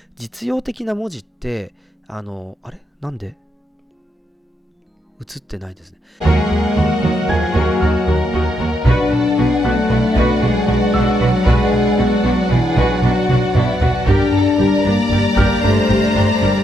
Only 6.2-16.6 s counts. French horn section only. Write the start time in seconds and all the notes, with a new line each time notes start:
6.26 G#3
7.03 F#3
7.29 F3
7.55 F#3
8.86 D4
9.64 A3
10.42 G#3
11.20 F#3
11.47 G#3
12.26 F#3
12.51 E3
12.78 F#3
14.08 D4
14.86 A#3
15.64 A3
16.44 G3